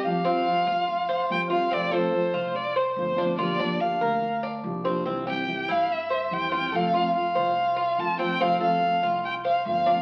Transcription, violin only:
\new Staff \with { instrumentName = "Violin" } { \time 4/4 \key f \mixolydian \tempo 4 = 144 f''2. g''8 f''8 | d''8 c''4. d''8 c''8 c''4 | d''4 f''4. r4. | r8 g''4 f''8 e''4 g''4 |
f''4 f''2 a''8 g''8 | f''8 f''4. g''8 f''8 f''4 | }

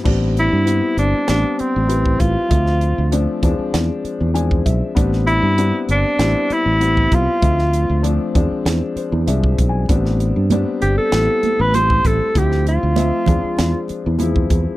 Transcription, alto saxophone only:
\new Staff \with { instrumentName = "Alto saxophone" } { \time 4/4 \key a \minor \tempo 4 = 98 r8 e'4 d'8 d'8 c'4 f'8~ | f'4 r2. | r8 e'4 d'4 e'4 f'8~ | f'4 r2. |
r4. g'16 a'4 b'16 c''8 a'8 | g'8 f'2 r4. | }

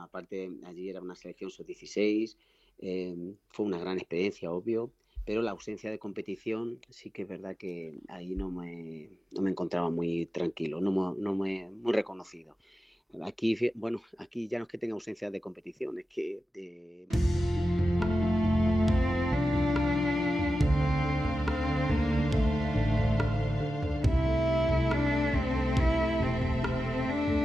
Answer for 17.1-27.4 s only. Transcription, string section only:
\new Staff \with { instrumentName = "String section" } { \time 4/4 \key f \major \tempo 4 = 70 << { f''1~ | f''1 | e''1 | } \\ { <c' a'>1 | <d' c''>1 | <c' a'>1 | } >> }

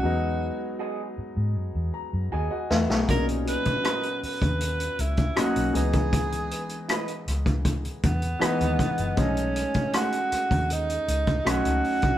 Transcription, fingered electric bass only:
\new Staff \with { instrumentName = "Fingered electric bass" } { \clef bass \time 4/4 \key b \major \tempo 4 = 79 e,8. r4 gis,16 fis,16 e,16 r16 fis,16 dis,16 r16 e,16 b,,16 | b,,8. r4 dis,8. cis,8 r16 b,,16 cis,8~ | cis,8. r8. cis,4 e,8 r16 dis,16 r16 fis,,16 | b,,8. r4 dis,8. cis,8 b,,16 cis,16 r16 b,,16 | }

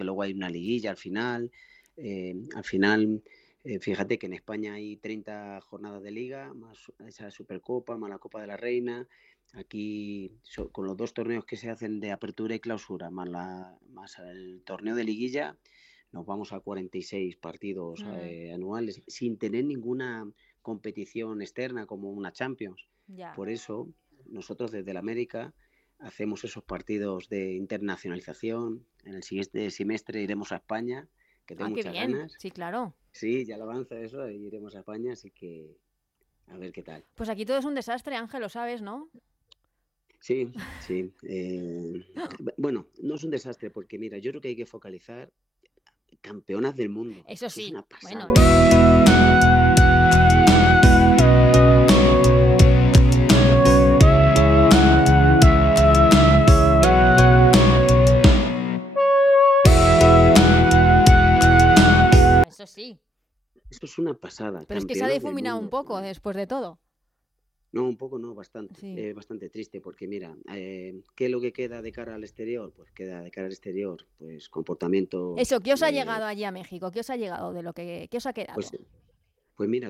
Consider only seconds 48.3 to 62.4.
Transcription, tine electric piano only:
<<
  \new Staff \with { instrumentName = "Tine electric piano" } { \time 4/4 \key e \lydian \tempo 4 = 85 <gis b e' fis' b'>8 <gis b e' fis' b'>4.~ <gis b e' fis' b'>16 r4 r16 <gis b e' fis' b'>8 | <cis' fis' b'>8 <cis' fis' b'>4.~ <cis' fis' b'>16 r4 r16 <cis' fis' b'>8 | <e' gis' cis''>8 <e' gis' cis''>4.~ <e' gis' cis''>16 r4 r16 <e' gis' cis''>8 | <fis' b' cis''>8 <fis' b' cis''>4. r2 |
<e' fis' gis' b' fis''>8 <e' fis' gis' b' fis''>4.~ <e' fis' gis' b' fis''>16 r4 r16 <e' fis' gis' b' fis''>8 | }
  \new Staff \with { instrumentName = "Tine electric piano" } { \clef bass \time 4/4 \key e \lydian e4. r2 r8 | b,4. r2 r8 | cis4. r2 r8 | b,4. r2 r8 |
e4. r2 r8 | }
>>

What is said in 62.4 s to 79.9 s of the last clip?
eso sí. Eso es una pasada. Pero es que se ha difuminado un poco después de todo. No, un poco no, bastante. bastante triste porque mira, eh, ¿qué es lo que queda de cara al exterior? Pues queda de cara al exterior, pues comportamiento... Eso, ¿qué os ha llegado allí a México? ¿Qué os ha llegado de lo que... ¿Qué os ha quedado? Pues, pues mira,